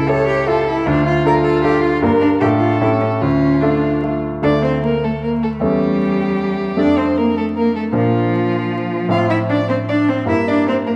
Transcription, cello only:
0, 0, Header, 1, 2, 480
1, 0, Start_track
1, 0, Key_signature, -1, "minor"
1, 0, Tempo, 388098
1, 1069, Time_signature, 3, 2, 24, 8
1, 2985, Tempo, 401875
1, 6345, Tempo, 389105
1, 13414, End_track
2, 0, Start_track
2, 0, Title_t, "Cello"
2, 0, Program_c, 0, 42
2, 104, Note_on_c, 0, 69, 98
2, 340, Note_off_c, 0, 69, 0
2, 348, Note_on_c, 0, 67, 84
2, 594, Note_on_c, 0, 65, 87
2, 613, Note_off_c, 0, 67, 0
2, 832, Note_off_c, 0, 65, 0
2, 839, Note_on_c, 0, 64, 87
2, 1071, Note_on_c, 0, 62, 100
2, 1089, Note_off_c, 0, 64, 0
2, 1306, Note_off_c, 0, 62, 0
2, 1313, Note_on_c, 0, 65, 89
2, 1547, Note_off_c, 0, 65, 0
2, 1559, Note_on_c, 0, 70, 104
2, 1653, Note_off_c, 0, 70, 0
2, 1790, Note_on_c, 0, 69, 84
2, 2024, Note_off_c, 0, 69, 0
2, 2037, Note_on_c, 0, 67, 99
2, 2262, Note_off_c, 0, 67, 0
2, 2269, Note_on_c, 0, 65, 84
2, 2501, Note_off_c, 0, 65, 0
2, 2511, Note_on_c, 0, 58, 92
2, 2606, Note_off_c, 0, 58, 0
2, 2735, Note_on_c, 0, 62, 88
2, 2833, Note_off_c, 0, 62, 0
2, 2973, Note_on_c, 0, 67, 91
2, 3069, Note_off_c, 0, 67, 0
2, 3207, Note_on_c, 0, 65, 69
2, 3448, Note_off_c, 0, 65, 0
2, 3457, Note_on_c, 0, 64, 78
2, 3552, Note_off_c, 0, 64, 0
2, 3686, Note_on_c, 0, 61, 73
2, 3782, Note_off_c, 0, 61, 0
2, 3925, Note_on_c, 0, 61, 86
2, 4414, Note_on_c, 0, 62, 68
2, 4432, Note_off_c, 0, 61, 0
2, 4906, Note_off_c, 0, 62, 0
2, 5395, Note_on_c, 0, 62, 86
2, 5491, Note_off_c, 0, 62, 0
2, 5630, Note_on_c, 0, 60, 75
2, 5867, Note_off_c, 0, 60, 0
2, 5878, Note_on_c, 0, 58, 78
2, 5972, Note_off_c, 0, 58, 0
2, 6119, Note_on_c, 0, 57, 71
2, 6211, Note_off_c, 0, 57, 0
2, 6353, Note_on_c, 0, 58, 76
2, 6589, Note_on_c, 0, 57, 74
2, 6607, Note_off_c, 0, 58, 0
2, 6827, Note_on_c, 0, 55, 78
2, 6845, Note_off_c, 0, 57, 0
2, 8262, Note_off_c, 0, 55, 0
2, 8269, Note_on_c, 0, 62, 82
2, 8491, Note_off_c, 0, 62, 0
2, 8498, Note_on_c, 0, 60, 75
2, 8596, Note_off_c, 0, 60, 0
2, 8755, Note_on_c, 0, 58, 80
2, 8978, Note_off_c, 0, 58, 0
2, 8986, Note_on_c, 0, 57, 68
2, 9218, Note_off_c, 0, 57, 0
2, 9239, Note_on_c, 0, 58, 79
2, 9457, Note_off_c, 0, 58, 0
2, 9465, Note_on_c, 0, 57, 74
2, 9683, Note_off_c, 0, 57, 0
2, 9691, Note_on_c, 0, 53, 86
2, 11124, Note_on_c, 0, 65, 97
2, 11143, Note_off_c, 0, 53, 0
2, 11361, Note_off_c, 0, 65, 0
2, 11368, Note_on_c, 0, 64, 87
2, 11464, Note_off_c, 0, 64, 0
2, 11609, Note_on_c, 0, 62, 83
2, 11705, Note_off_c, 0, 62, 0
2, 11853, Note_on_c, 0, 60, 80
2, 11949, Note_off_c, 0, 60, 0
2, 12100, Note_on_c, 0, 62, 91
2, 12338, Note_on_c, 0, 60, 83
2, 12357, Note_off_c, 0, 62, 0
2, 12571, Note_off_c, 0, 60, 0
2, 12579, Note_on_c, 0, 64, 92
2, 12676, Note_off_c, 0, 64, 0
2, 12826, Note_on_c, 0, 62, 88
2, 13060, Note_off_c, 0, 62, 0
2, 13069, Note_on_c, 0, 60, 83
2, 13164, Note_off_c, 0, 60, 0
2, 13306, Note_on_c, 0, 58, 77
2, 13401, Note_off_c, 0, 58, 0
2, 13414, End_track
0, 0, End_of_file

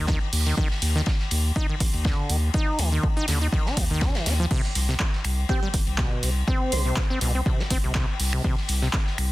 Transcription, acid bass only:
0, 0, Header, 1, 2, 480
1, 0, Start_track
1, 0, Tempo, 491803
1, 560, Time_signature, 4, 2, 24, 8
1, 9092, End_track
2, 0, Start_track
2, 0, Title_t, "Acid bass"
2, 0, Program_c, 0, 38
2, 80, Note_on_c, 0, 51, 102
2, 188, Note_off_c, 0, 51, 0
2, 451, Note_on_c, 0, 51, 76
2, 542, Note_off_c, 0, 51, 0
2, 560, Note_on_c, 0, 51, 98
2, 667, Note_off_c, 0, 51, 0
2, 930, Note_on_c, 0, 51, 99
2, 991, Note_off_c, 0, 51, 0
2, 1041, Note_on_c, 0, 51, 84
2, 1084, Note_off_c, 0, 51, 0
2, 1521, Note_on_c, 0, 63, 99
2, 1628, Note_off_c, 0, 63, 0
2, 1653, Note_on_c, 0, 51, 78
2, 1712, Note_off_c, 0, 51, 0
2, 2003, Note_on_c, 0, 50, 83
2, 2242, Note_on_c, 0, 51, 76
2, 2257, Note_off_c, 0, 50, 0
2, 2313, Note_off_c, 0, 51, 0
2, 2482, Note_on_c, 0, 63, 98
2, 2722, Note_on_c, 0, 51, 100
2, 2737, Note_off_c, 0, 63, 0
2, 2829, Note_off_c, 0, 51, 0
2, 2853, Note_on_c, 0, 51, 74
2, 2961, Note_on_c, 0, 50, 83
2, 2976, Note_off_c, 0, 51, 0
2, 3004, Note_off_c, 0, 50, 0
2, 3090, Note_on_c, 0, 63, 96
2, 3181, Note_off_c, 0, 63, 0
2, 3203, Note_on_c, 0, 50, 76
2, 3309, Note_off_c, 0, 50, 0
2, 3331, Note_on_c, 0, 63, 75
2, 3391, Note_off_c, 0, 63, 0
2, 3442, Note_on_c, 0, 51, 83
2, 3570, Note_on_c, 0, 63, 100
2, 3585, Note_off_c, 0, 51, 0
2, 3681, Note_on_c, 0, 51, 74
2, 3695, Note_off_c, 0, 63, 0
2, 3752, Note_off_c, 0, 51, 0
2, 3812, Note_on_c, 0, 51, 100
2, 3920, Note_on_c, 0, 62, 83
2, 3935, Note_off_c, 0, 51, 0
2, 4050, Note_on_c, 0, 51, 75
2, 4065, Note_off_c, 0, 62, 0
2, 4160, Note_on_c, 0, 63, 76
2, 4175, Note_off_c, 0, 51, 0
2, 4232, Note_off_c, 0, 63, 0
2, 4291, Note_on_c, 0, 53, 100
2, 4351, Note_off_c, 0, 53, 0
2, 4400, Note_on_c, 0, 48, 99
2, 4508, Note_off_c, 0, 48, 0
2, 4770, Note_on_c, 0, 48, 100
2, 4831, Note_off_c, 0, 48, 0
2, 4880, Note_on_c, 0, 48, 83
2, 4923, Note_off_c, 0, 48, 0
2, 5360, Note_on_c, 0, 60, 99
2, 5467, Note_off_c, 0, 60, 0
2, 5491, Note_on_c, 0, 55, 99
2, 5551, Note_off_c, 0, 55, 0
2, 5840, Note_on_c, 0, 47, 85
2, 6080, Note_on_c, 0, 48, 77
2, 6095, Note_off_c, 0, 47, 0
2, 6152, Note_off_c, 0, 48, 0
2, 6320, Note_on_c, 0, 60, 97
2, 6560, Note_on_c, 0, 48, 99
2, 6575, Note_off_c, 0, 60, 0
2, 6668, Note_off_c, 0, 48, 0
2, 6691, Note_on_c, 0, 48, 75
2, 6802, Note_on_c, 0, 47, 83
2, 6816, Note_off_c, 0, 48, 0
2, 6844, Note_off_c, 0, 47, 0
2, 6933, Note_on_c, 0, 60, 99
2, 7022, Note_off_c, 0, 60, 0
2, 7042, Note_on_c, 0, 47, 73
2, 7148, Note_off_c, 0, 47, 0
2, 7174, Note_on_c, 0, 60, 75
2, 7232, Note_off_c, 0, 60, 0
2, 7283, Note_on_c, 0, 48, 84
2, 7412, Note_on_c, 0, 60, 102
2, 7426, Note_off_c, 0, 48, 0
2, 7447, Note_off_c, 0, 60, 0
2, 7521, Note_on_c, 0, 60, 102
2, 7592, Note_off_c, 0, 60, 0
2, 7652, Note_on_c, 0, 48, 77
2, 7742, Note_off_c, 0, 48, 0
2, 7762, Note_on_c, 0, 48, 103
2, 7869, Note_off_c, 0, 48, 0
2, 8132, Note_on_c, 0, 48, 77
2, 8222, Note_off_c, 0, 48, 0
2, 8242, Note_on_c, 0, 48, 98
2, 8349, Note_off_c, 0, 48, 0
2, 8613, Note_on_c, 0, 48, 101
2, 8672, Note_off_c, 0, 48, 0
2, 8723, Note_on_c, 0, 48, 82
2, 8765, Note_off_c, 0, 48, 0
2, 9092, End_track
0, 0, End_of_file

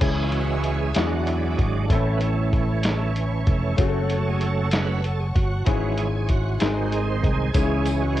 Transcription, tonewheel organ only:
0, 0, Header, 1, 2, 480
1, 0, Start_track
1, 0, Key_signature, 4, "minor"
1, 0, Tempo, 627615
1, 11, Time_signature, 6, 3, 24, 8
1, 6271, End_track
2, 0, Start_track
2, 0, Title_t, "Tonewheel organ"
2, 0, Program_c, 0, 16
2, 4, Note_on_c, 0, 52, 49
2, 7, Note_on_c, 0, 68, 92
2, 9, Note_on_c, 0, 56, 45
2, 15, Note_on_c, 0, 61, 54
2, 194, Note_on_c, 0, 65, 62
2, 201, Note_off_c, 0, 68, 0
2, 249, Note_off_c, 0, 65, 0
2, 250, Note_on_c, 0, 66, 75
2, 494, Note_off_c, 0, 66, 0
2, 503, Note_on_c, 0, 66, 76
2, 609, Note_off_c, 0, 66, 0
2, 623, Note_on_c, 0, 68, 75
2, 698, Note_off_c, 0, 52, 0
2, 700, Note_off_c, 0, 56, 0
2, 703, Note_off_c, 0, 61, 0
2, 734, Note_on_c, 0, 54, 44
2, 736, Note_on_c, 0, 66, 83
2, 739, Note_on_c, 0, 62, 51
2, 740, Note_on_c, 0, 56, 42
2, 741, Note_off_c, 0, 68, 0
2, 978, Note_on_c, 0, 64, 78
2, 981, Note_off_c, 0, 66, 0
2, 1222, Note_off_c, 0, 64, 0
2, 1227, Note_off_c, 0, 62, 0
2, 1236, Note_on_c, 0, 62, 80
2, 1423, Note_off_c, 0, 54, 0
2, 1426, Note_off_c, 0, 56, 0
2, 1466, Note_on_c, 0, 52, 51
2, 1470, Note_on_c, 0, 57, 46
2, 1471, Note_off_c, 0, 62, 0
2, 1475, Note_on_c, 0, 61, 76
2, 1661, Note_on_c, 0, 59, 50
2, 1697, Note_off_c, 0, 57, 0
2, 1704, Note_off_c, 0, 59, 0
2, 1706, Note_on_c, 0, 57, 69
2, 2389, Note_off_c, 0, 57, 0
2, 2650, Note_off_c, 0, 52, 0
2, 2656, Note_off_c, 0, 61, 0
2, 2659, Note_on_c, 0, 52, 51
2, 2665, Note_on_c, 0, 57, 43
2, 2665, Note_on_c, 0, 61, 56
2, 2873, Note_off_c, 0, 52, 0
2, 2876, Note_off_c, 0, 57, 0
2, 2876, Note_off_c, 0, 61, 0
2, 2901, Note_on_c, 0, 54, 54
2, 2902, Note_on_c, 0, 57, 47
2, 2910, Note_on_c, 0, 61, 62
2, 3150, Note_on_c, 0, 69, 67
2, 3265, Note_off_c, 0, 69, 0
2, 3274, Note_on_c, 0, 68, 73
2, 3387, Note_off_c, 0, 68, 0
2, 3389, Note_on_c, 0, 69, 77
2, 3587, Note_off_c, 0, 54, 0
2, 3588, Note_off_c, 0, 57, 0
2, 3592, Note_off_c, 0, 61, 0
2, 3617, Note_on_c, 0, 54, 43
2, 3617, Note_on_c, 0, 57, 37
2, 3622, Note_on_c, 0, 61, 47
2, 3628, Note_off_c, 0, 69, 0
2, 3632, Note_on_c, 0, 71, 77
2, 3831, Note_off_c, 0, 54, 0
2, 3832, Note_off_c, 0, 57, 0
2, 3834, Note_off_c, 0, 61, 0
2, 3862, Note_on_c, 0, 69, 70
2, 3870, Note_off_c, 0, 71, 0
2, 3978, Note_on_c, 0, 68, 69
2, 3981, Note_off_c, 0, 69, 0
2, 4031, Note_off_c, 0, 68, 0
2, 4091, Note_on_c, 0, 66, 84
2, 4319, Note_on_c, 0, 52, 52
2, 4329, Note_on_c, 0, 56, 46
2, 4332, Note_on_c, 0, 61, 60
2, 4587, Note_off_c, 0, 66, 0
2, 4587, Note_on_c, 0, 68, 72
2, 4645, Note_off_c, 0, 52, 0
2, 4650, Note_off_c, 0, 56, 0
2, 4652, Note_off_c, 0, 61, 0
2, 4694, Note_off_c, 0, 68, 0
2, 4703, Note_on_c, 0, 68, 72
2, 4818, Note_on_c, 0, 66, 96
2, 4822, Note_off_c, 0, 68, 0
2, 5054, Note_on_c, 0, 51, 47
2, 5057, Note_on_c, 0, 56, 46
2, 5065, Note_on_c, 0, 60, 53
2, 5301, Note_on_c, 0, 68, 77
2, 5309, Note_off_c, 0, 66, 0
2, 5420, Note_off_c, 0, 68, 0
2, 5425, Note_on_c, 0, 72, 77
2, 5542, Note_off_c, 0, 72, 0
2, 5543, Note_on_c, 0, 68, 83
2, 5742, Note_off_c, 0, 51, 0
2, 5743, Note_off_c, 0, 56, 0
2, 5747, Note_off_c, 0, 60, 0
2, 5771, Note_on_c, 0, 52, 52
2, 5774, Note_off_c, 0, 68, 0
2, 5775, Note_on_c, 0, 56, 46
2, 5780, Note_on_c, 0, 61, 59
2, 5783, Note_on_c, 0, 68, 83
2, 6136, Note_on_c, 0, 66, 77
2, 6147, Note_off_c, 0, 68, 0
2, 6257, Note_off_c, 0, 66, 0
2, 6271, Note_off_c, 0, 52, 0
2, 6271, Note_off_c, 0, 56, 0
2, 6271, Note_off_c, 0, 61, 0
2, 6271, End_track
0, 0, End_of_file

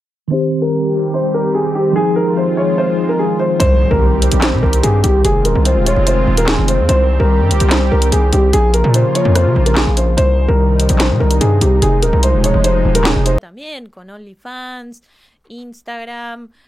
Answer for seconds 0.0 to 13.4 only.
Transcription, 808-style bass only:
0, 0, Header, 1, 2, 480
1, 0, Start_track
1, 0, Tempo, 410959
1, 367, Time_signature, 4, 2, 24, 8
1, 15633, End_track
2, 0, Start_track
2, 0, Title_t, "808-style bass"
2, 0, Program_c, 0, 38
2, 4206, Note_on_c, 0, 36, 114
2, 4552, Note_off_c, 0, 36, 0
2, 4566, Note_on_c, 0, 36, 104
2, 5027, Note_off_c, 0, 36, 0
2, 5046, Note_on_c, 0, 34, 111
2, 5286, Note_on_c, 0, 48, 98
2, 5304, Note_off_c, 0, 34, 0
2, 5400, Note_off_c, 0, 48, 0
2, 5406, Note_on_c, 0, 36, 106
2, 5637, Note_off_c, 0, 36, 0
2, 5646, Note_on_c, 0, 43, 101
2, 5877, Note_off_c, 0, 43, 0
2, 5886, Note_on_c, 0, 36, 101
2, 6117, Note_off_c, 0, 36, 0
2, 6127, Note_on_c, 0, 29, 107
2, 6367, Note_on_c, 0, 27, 105
2, 6384, Note_off_c, 0, 29, 0
2, 6481, Note_off_c, 0, 27, 0
2, 6487, Note_on_c, 0, 36, 108
2, 6727, Note_on_c, 0, 27, 105
2, 6744, Note_off_c, 0, 36, 0
2, 6954, Note_off_c, 0, 27, 0
2, 6967, Note_on_c, 0, 29, 107
2, 7312, Note_off_c, 0, 29, 0
2, 7327, Note_on_c, 0, 27, 104
2, 7672, Note_off_c, 0, 27, 0
2, 7686, Note_on_c, 0, 29, 108
2, 7927, Note_on_c, 0, 41, 101
2, 7944, Note_off_c, 0, 29, 0
2, 8041, Note_off_c, 0, 41, 0
2, 8046, Note_on_c, 0, 36, 112
2, 8392, Note_off_c, 0, 36, 0
2, 8407, Note_on_c, 0, 36, 113
2, 8647, Note_on_c, 0, 43, 105
2, 8664, Note_off_c, 0, 36, 0
2, 8766, Note_on_c, 0, 36, 101
2, 8784, Note_off_c, 0, 43, 0
2, 8880, Note_off_c, 0, 36, 0
2, 8886, Note_on_c, 0, 36, 104
2, 9232, Note_off_c, 0, 36, 0
2, 9246, Note_on_c, 0, 36, 106
2, 9477, Note_off_c, 0, 36, 0
2, 9486, Note_on_c, 0, 36, 104
2, 9717, Note_off_c, 0, 36, 0
2, 9726, Note_on_c, 0, 36, 106
2, 9957, Note_off_c, 0, 36, 0
2, 9966, Note_on_c, 0, 34, 110
2, 10312, Note_off_c, 0, 34, 0
2, 10326, Note_on_c, 0, 46, 106
2, 10557, Note_off_c, 0, 46, 0
2, 10806, Note_on_c, 0, 41, 113
2, 11046, Note_on_c, 0, 49, 98
2, 11064, Note_off_c, 0, 41, 0
2, 11160, Note_off_c, 0, 49, 0
2, 11166, Note_on_c, 0, 34, 102
2, 11512, Note_off_c, 0, 34, 0
2, 11526, Note_on_c, 0, 34, 101
2, 11872, Note_off_c, 0, 34, 0
2, 11886, Note_on_c, 0, 36, 113
2, 12232, Note_off_c, 0, 36, 0
2, 12246, Note_on_c, 0, 36, 109
2, 12707, Note_off_c, 0, 36, 0
2, 12726, Note_on_c, 0, 34, 109
2, 12966, Note_on_c, 0, 48, 97
2, 12984, Note_off_c, 0, 34, 0
2, 13080, Note_off_c, 0, 48, 0
2, 13086, Note_on_c, 0, 36, 105
2, 13317, Note_off_c, 0, 36, 0
2, 13326, Note_on_c, 0, 43, 103
2, 13557, Note_off_c, 0, 43, 0
2, 13566, Note_on_c, 0, 36, 106
2, 13797, Note_off_c, 0, 36, 0
2, 13807, Note_on_c, 0, 29, 110
2, 14046, Note_on_c, 0, 27, 100
2, 14064, Note_off_c, 0, 29, 0
2, 14160, Note_off_c, 0, 27, 0
2, 14166, Note_on_c, 0, 36, 109
2, 14407, Note_on_c, 0, 27, 108
2, 14424, Note_off_c, 0, 36, 0
2, 14635, Note_off_c, 0, 27, 0
2, 14646, Note_on_c, 0, 29, 104
2, 14992, Note_off_c, 0, 29, 0
2, 15006, Note_on_c, 0, 27, 104
2, 15352, Note_off_c, 0, 27, 0
2, 15366, Note_on_c, 0, 29, 108
2, 15624, Note_off_c, 0, 29, 0
2, 15633, End_track
0, 0, End_of_file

